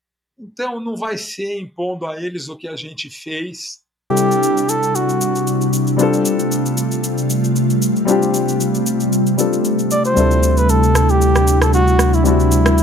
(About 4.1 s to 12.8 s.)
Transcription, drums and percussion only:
4.17 shaker
4.31 shaker
4.43 shaker
4.57 shaker
4.69 shaker
4.83 shaker
4.95 shaker
5.09 shaker
5.21 shaker
5.35 shaker
5.47 shaker
5.61 shaker
5.73 shaker
5.87 shaker
5.99 shaker
6.13 shaker
6.25 shaker
6.39 shaker
6.52 shaker
6.66 shaker
6.77 shaker
6.91 shaker
7.04 shaker
7.18 shaker
7.30 shaker
7.44 shaker
7.56 shaker
7.70 shaker
7.82 shaker
7.96 shaker
8.08 shaker
8.22 shaker
8.34 shaker
8.48 shaker
8.60 shaker
8.75 shaker
8.86 shaker
9.00 shaker
9.13 shaker
9.27 shaker
9.38 shaker
9.53 shaker
9.65 shaker
9.79 shaker
9.91 shaker
10.05 shaker
10.17 shaker
10.31 shaker
10.43 shaker
10.57 shaker
10.69 shaker
10.83 shaker
10.95 cross-stick, shaker
11.09 shaker
11.21 shaker
11.35 cross-stick, shaker
11.47 shaker
11.62 cross-stick, shaker
11.73 shaker
11.88 shaker
11.99 cross-stick, shaker
12.13 shaker
12.25 shaker
12.40 shaker
12.51 shaker
12.66 cross-stick, shaker
12.78 shaker

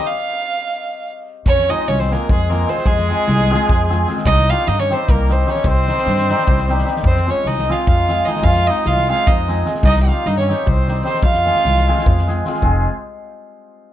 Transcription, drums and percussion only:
1.46 kick
1.59 snare
1.70 snare
1.88 snare
2.00 snare
2.12 snare
2.29 kick
2.51 snare
2.69 snare
2.78 snare
2.86 kick
2.98 snare
3.10 snare
3.28 snare
3.40 snare
3.52 snare
3.69 kick
3.91 snare
4.09 snare
4.17 snare
4.26 kick
4.38 snare
4.49 snare
4.67 snare
4.80 snare
4.91 snare
5.09 kick
5.29 snare
5.47 snare
5.55 snare
5.64 kick
5.88 snare
5.97 snare
6.06 snare
6.18 snare
6.29 snare
6.38 snare
6.48 kick
6.58 snare
6.69 snare
6.78 snare
6.87 snare
6.96 snare
7.04 kick
7.17 snare
7.27 snare
7.46 snare
7.58 snare
7.70 snare
7.87 kick
8.09 snare
8.27 snare
8.36 snare
8.44 kick
8.56 snare
8.85 snare
8.97 snare
9.27 kick
9.48 snare
9.66 snare
9.75 snare
9.83 kick
9.96 snare
10.08 snare
10.26 snare
10.38 snare
10.50 snare
10.67 kick
10.88 snare
11.05 snare
11.14 snare
11.23 kick
11.34 snare
11.46 snare
11.56 snare
11.65 snare
11.77 snare
11.89 snare
11.98 snare
12.06 kick
12.18 snare
12.28 snare
12.45 snare
12.54 snare
12.62 kick

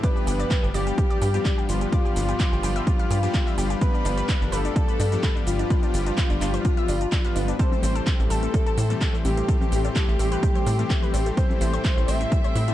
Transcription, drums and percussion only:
0.03 kick, closed hi-hat, shaker
0.17 shaker
0.27 open hi-hat, shaker
0.40 closed hi-hat, shaker
0.51 kick, clap, closed hi-hat, shaker
0.64 shaker
0.74 open hi-hat, shaker
0.87 closed hi-hat, shaker
0.98 kick, closed hi-hat, shaker
1.11 closed hi-hat, shaker
1.22 open hi-hat, shaker
1.34 closed hi-hat, shaker
1.45 kick, clap, closed hi-hat, shaker
1.58 shaker
1.69 open hi-hat, shaker
1.81 closed hi-hat, shaker
1.92 kick, closed hi-hat, shaker
2.06 shaker
2.16 open hi-hat, shaker
2.29 closed hi-hat, shaker
2.40 kick, clap, closed hi-hat, shaker
2.53 shaker
2.63 open hi-hat, shaker
2.76 closed hi-hat, shaker
2.87 kick, closed hi-hat, shaker
2.99 closed hi-hat, shaker
3.11 open hi-hat, shaker
3.23 closed hi-hat, shaker
3.34 kick, clap, closed hi-hat, shaker
3.47 shaker
3.58 open hi-hat, shaker
3.70 closed hi-hat, shaker
3.81 kick, closed hi-hat, shaker
3.95 shaker
4.05 open hi-hat, shaker
4.18 closed hi-hat, shaker
4.29 kick, clap, closed hi-hat, shaker
4.42 shaker
4.52 open hi-hat, shaker
4.65 closed hi-hat, shaker
4.76 kick, closed hi-hat, shaker
4.89 closed hi-hat, shaker
5.00 open hi-hat, shaker
5.12 closed hi-hat, shaker
5.23 kick, clap, closed hi-hat, shaker
5.36 shaker
5.47 open hi-hat, shaker
5.59 closed hi-hat, shaker
5.70 kick, closed hi-hat, shaker
5.83 closed hi-hat, shaker
5.94 open hi-hat, shaker
6.06 closed hi-hat, shaker
6.18 kick, clap, closed hi-hat, shaker
6.30 closed hi-hat, shaker
6.41 clap, open hi-hat, shaker
6.54 closed hi-hat, shaker
6.65 kick, closed hi-hat, shaker
6.77 closed hi-hat, shaker
6.88 open hi-hat, shaker
7.01 closed hi-hat, shaker
7.12 kick, clap, closed hi-hat, shaker
7.25 closed hi-hat, shaker
7.36 open hi-hat, shaker
7.48 closed hi-hat, shaker
7.59 kick, closed hi-hat, shaker
7.72 high conga, low conga, shaker
7.83 open hi-hat, high bongo, shaker
7.96 closed hi-hat, shaker
8.07 kick, clap, closed hi-hat, shaker
8.20 shaker
8.30 open hi-hat, shaker
8.43 closed hi-hat, high conga, shaker
8.54 kick, closed hi-hat, high bongo, shaker
8.67 closed hi-hat, shaker
8.78 open hi-hat, shaker
8.90 closed hi-hat, shaker
9.01 kick, clap, closed hi-hat, shaker
9.14 high bongo, shaker
9.25 open hi-hat, high conga, shaker
9.37 closed hi-hat, shaker
9.48 kick, closed hi-hat, shaker
9.61 high conga, low conga, shaker
9.72 open hi-hat, shaker
9.85 closed hi-hat, high bongo, shaker
9.96 kick, clap, closed hi-hat, shaker
10.09 shaker
10.19 open hi-hat, shaker
10.32 closed hi-hat, shaker
10.43 kick, closed hi-hat, high bongo, shaker
10.55 closed hi-hat, low conga, shaker
10.66 open hi-hat, shaker
10.79 closed hi-hat, shaker
10.90 kick, clap, closed hi-hat, shaker
11.03 low conga, shaker
11.14 open hi-hat, high bongo, shaker
11.26 closed hi-hat, shaker
11.37 kick, closed hi-hat, shaker
11.50 high conga, low conga, shaker
11.61 open hi-hat, shaker
11.74 closed hi-hat, high bongo, shaker
11.85 kick, clap, closed hi-hat, shaker
11.98 shaker
12.08 open hi-hat, shaker
12.21 closed hi-hat, high conga, shaker
12.32 kick, closed hi-hat, shaker
12.44 closed hi-hat, high bongo, shaker
12.56 open hi-hat, shaker
12.68 closed hi-hat, shaker

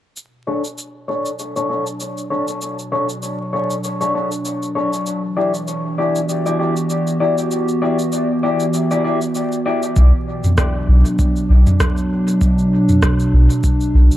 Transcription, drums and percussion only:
0.17 cabasa
0.65 cabasa
0.78 cabasa
1.26 cabasa
1.39 cabasa
1.56 cabasa
1.87 cabasa
2.00 cabasa
2.18 cabasa
2.48 cabasa
2.62 cabasa
2.79 cabasa
3.09 cabasa
3.23 cabasa
3.71 cabasa
3.84 cabasa
4.01 cabasa
4.32 cabasa
4.45 cabasa
4.63 cabasa
4.93 cabasa
5.07 cabasa
5.54 cabasa
5.68 cabasa
6.16 cabasa
6.29 cabasa
6.46 cabasa
6.77 cabasa
6.90 cabasa
7.07 cabasa
7.38 cabasa
7.51 cabasa
7.69 cabasa
7.99 cabasa
8.12 cabasa
8.60 cabasa
8.74 cabasa
8.91 cabasa
9.22 cabasa
9.35 cabasa
9.52 cabasa
9.83 cabasa
9.96 kick, cabasa
10.44 mid tom, cabasa
10.58 kick, cross-stick, cabasa
11.06 cabasa
11.19 kick, cabasa
11.36 cabasa
11.67 mid tom, cabasa
11.80 kick, cross-stick, cabasa
11.97 cabasa
12.28 cabasa
12.41 kick, cabasa
12.59 cabasa
12.89 mid tom, cabasa
13.02 kick, cross-stick, cabasa
13.20 cabasa
13.50 cabasa
13.64 kick, cabasa
13.81 cabasa
14.12 cabasa

